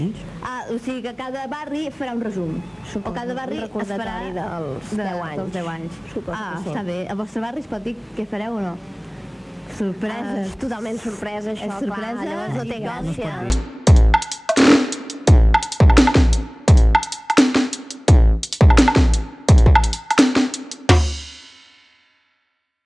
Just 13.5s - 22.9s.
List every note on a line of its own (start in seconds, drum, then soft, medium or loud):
13.52 closed hi-hat medium
13.87 kick loud
13.87 closed hi-hat medium
13.96 open hi-hat soft
14.14 low woodblock medium
14.22 closed hi-hat medium
14.32 open hi-hat medium
14.49 closed hi-hat soft
14.49 low woodblock soft
14.57 snare medium
14.57 closed hi-hat medium
14.60 snare medium
14.62 snare medium
14.65 snare medium
14.68 snare medium
14.70 snare loud
14.72 snare loud
14.75 snare medium
14.92 closed hi-hat medium
15.10 closed hi-hat soft
15.27 kick loud
15.27 closed hi-hat medium
15.54 low woodblock medium
15.63 closed hi-hat medium
15.72 open hi-hat medium
15.80 kick loud
15.90 low woodblock soft
15.98 snare loud
15.98 closed hi-hat medium
16.07 low woodblock medium
16.15 kick medium
16.15 snare medium
16.33 closed hi-hat medium
16.68 kick loud
16.68 closed hi-hat medium
16.77 open hi-hat soft
16.95 low woodblock medium
17.03 closed hi-hat medium
17.12 open hi-hat medium
17.30 closed hi-hat soft
17.30 low woodblock soft
17.38 snare loud
17.38 closed hi-hat medium
17.56 snare medium
17.73 closed hi-hat medium
17.91 closed hi-hat soft
18.08 kick loud
18.08 closed hi-hat medium
18.43 closed hi-hat medium
18.53 open hi-hat medium
18.61 kick loud
18.70 low woodblock soft
18.78 snare loud
18.78 closed hi-hat medium
18.88 low woodblock medium
18.96 kick medium
18.96 snare medium
19.13 closed hi-hat medium
19.49 kick loud
19.49 closed hi-hat medium
19.58 open hi-hat soft
19.66 kick medium
19.75 low woodblock medium
19.84 closed hi-hat medium
19.93 open hi-hat medium
20.11 closed hi-hat soft
20.11 low woodblock soft
20.19 snare loud
20.19 closed hi-hat medium
20.36 snare medium
20.54 closed hi-hat medium
20.71 closed hi-hat soft
20.89 snare loud
20.89 floor tom loud
20.89 crash medium